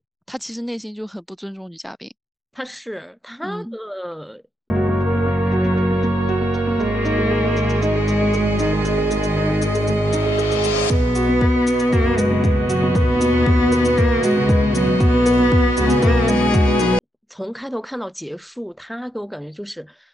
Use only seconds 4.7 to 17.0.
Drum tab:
SH |x-x---xxx-x-x-x-|x-x---xxx-x-x-x-|x-xx--xxx-x-xxx-|x-x---xxx-x-x-x-|
BD |----------------|----------------|----------------|o---o---o---o---|

SH |x-x---xxx-x-x-x-|x-x---xxx-x-x-x-|
BD |o---o---o---o---|o---o---o---o---|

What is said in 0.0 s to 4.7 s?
他其实内心就很不尊重女嘉宾。他是他的